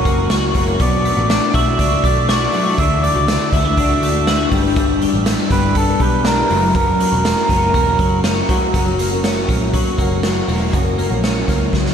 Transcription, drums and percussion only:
0.05 kick medium
0.05 closed hi-hat medium
0.30 snare loud
0.30 closed hi-hat medium
0.55 kick medium
0.55 closed hi-hat medium
0.80 kick loud
0.80 closed hi-hat medium
1.05 closed hi-hat medium
1.30 snare loud
1.30 closed hi-hat loud
1.54 kick medium
1.54 closed hi-hat medium
1.79 kick medium
1.79 closed hi-hat medium
2.04 kick medium
2.04 closed hi-hat medium
2.29 snare loud
2.29 closed hi-hat medium
2.54 open hi-hat medium
2.78 kick loud
2.78 closed hi-hat medium
3.04 closed hi-hat medium
3.28 snare loud
3.28 closed hi-hat loud
3.53 kick medium
3.53 closed hi-hat medium
3.77 kick medium
3.77 closed hi-hat medium
4.03 closed hi-hat medium
4.27 snare loud
4.27 closed hi-hat loud
4.52 kick medium
4.52 open hi-hat medium
4.76 kick loud
4.76 closed hi-hat medium
5.01 closed hi-hat medium
5.26 snare loud
5.26 closed hi-hat loud
5.50 kick medium
5.50 snare soft
5.50 closed hi-hat medium
5.75 kick medium
5.75 closed hi-hat medium
6.00 kick medium
6.00 closed hi-hat medium
6.25 snare loud
6.25 closed hi-hat medium
6.50 open hi-hat medium
6.75 kick loud
6.75 closed hi-hat medium
7.00 closed hi-hat medium
7.25 snare loud
7.25 closed hi-hat loud
7.49 kick medium
7.49 closed hi-hat medium
7.74 kick medium
7.74 closed hi-hat medium
7.99 kick loud
7.99 closed hi-hat medium
8.24 snare loud
8.24 closed hi-hat medium
8.49 kick loud
8.49 closed hi-hat medium
8.74 kick loud
8.74 closed hi-hat medium
8.99 closed hi-hat medium
9.24 snare loud
9.24 closed hi-hat medium
9.49 kick medium
9.49 closed hi-hat medium
9.73 kick medium
9.73 closed hi-hat medium
9.98 kick medium
9.98 closed hi-hat medium
10.23 snare loud
10.23 closed hi-hat medium
10.49 open hi-hat medium
10.73 kick loud
10.73 closed hi-hat medium
10.99 closed hi-hat medium
11.24 snare loud
11.24 closed hi-hat medium
11.48 kick medium
11.48 snare soft
11.48 closed hi-hat medium
11.73 kick medium
11.73 snare soft
11.86 snare soft

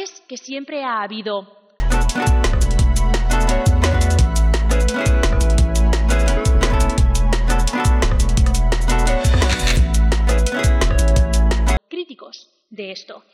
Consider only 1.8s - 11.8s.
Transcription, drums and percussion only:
1.92 cross-stick medium
1.92 closed hi-hat medium
1.92 shaker medium
2.01 shaker soft
2.09 closed hi-hat medium
2.27 kick loud
2.27 closed hi-hat medium
2.27 shaker medium
2.44 snare loud
2.44 closed hi-hat medium
2.53 kick medium
2.53 cross-stick soft
2.61 closed hi-hat medium
2.61 shaker medium
2.71 closed hi-hat soft
2.79 kick loud
2.79 closed hi-hat medium
2.96 closed hi-hat medium
2.96 shaker medium
3.14 snare loud
3.14 closed hi-hat medium
3.31 closed hi-hat medium
3.31 shaker medium
3.41 shaker soft
3.49 closed hi-hat medium
3.66 kick loud
3.66 closed hi-hat medium
3.66 shaker medium
3.84 snare loud
3.84 closed hi-hat medium
3.93 kick medium
4.01 closed hi-hat medium
4.01 shaker medium
4.10 closed hi-hat soft
4.10 shaker soft
4.19 kick loud
4.19 closed hi-hat medium
4.36 closed hi-hat medium
4.36 shaker medium
4.54 snare loud
4.54 closed hi-hat medium
4.71 cross-stick soft
4.71 closed hi-hat medium
4.71 shaker medium
4.80 shaker soft
4.88 closed hi-hat medium
5.06 kick loud
5.06 closed hi-hat medium
5.06 shaker medium
5.23 snare loud
5.23 closed hi-hat medium
5.32 kick medium
5.32 cross-stick soft
5.41 closed hi-hat medium
5.41 shaker medium
5.50 closed hi-hat soft
5.58 kick loud
5.58 closed hi-hat loud
5.76 closed hi-hat medium
5.76 shaker medium
5.93 snare loud
5.93 closed hi-hat medium
6.10 closed hi-hat medium
6.10 shaker medium
6.19 shaker soft
6.28 closed hi-hat loud
6.45 kick loud
6.45 closed hi-hat medium
6.45 shaker medium
6.63 snare loud
6.63 closed hi-hat medium
6.72 kick medium
6.80 closed hi-hat medium
6.80 shaker medium
6.90 closed hi-hat soft
6.98 kick loud
6.98 closed hi-hat loud
7.15 closed hi-hat medium
7.15 shaker medium
7.33 snare loud
7.33 closed hi-hat loud
7.50 cross-stick soft
7.50 closed hi-hat medium
7.50 shaker medium
7.59 shaker soft
7.67 closed hi-hat loud
7.85 kick loud
7.85 closed hi-hat medium
7.85 shaker medium
8.02 snare loud
8.02 closed hi-hat medium
8.11 kick medium
8.11 cross-stick soft
8.20 closed hi-hat medium
8.20 shaker medium
8.29 closed hi-hat soft
8.37 kick loud
8.37 closed hi-hat loud
8.46 cross-stick soft
8.46 closed hi-hat soft
8.55 closed hi-hat medium
8.55 shaker medium
8.72 snare loud
8.72 closed hi-hat loud
8.81 shaker soft
8.90 closed hi-hat medium
8.90 shaker medium
8.99 shaker soft
9.07 closed hi-hat loud
9.25 kick loud
9.25 closed hi-hat medium
9.25 shaker medium
9.34 cross-stick medium
9.42 snare loud
9.42 closed hi-hat medium
9.51 kick medium
9.51 clap medium
9.59 closed hi-hat medium
9.59 shaker medium
9.69 clap loud
9.69 closed hi-hat soft
9.69 shaker soft
9.77 kick loud
9.77 closed hi-hat medium
9.94 closed hi-hat medium
9.94 shaker medium
10.12 snare loud
10.12 closed hi-hat loud
10.29 cross-stick medium
10.29 closed hi-hat medium
10.29 shaker medium
10.38 shaker soft
10.46 closed hi-hat loud
10.64 kick loud
10.64 closed hi-hat medium
10.64 shaker medium
10.81 snare loud
10.81 closed hi-hat loud
10.91 kick medium
10.91 cross-stick soft
10.99 closed hi-hat medium
10.99 shaker medium
11.08 closed hi-hat soft
11.16 kick loud
11.16 closed hi-hat medium
11.34 closed hi-hat medium
11.34 shaker medium
11.51 snare loud
11.51 closed hi-hat loud
11.68 closed hi-hat medium
11.68 shaker medium

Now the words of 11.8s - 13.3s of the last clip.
críticos de esto.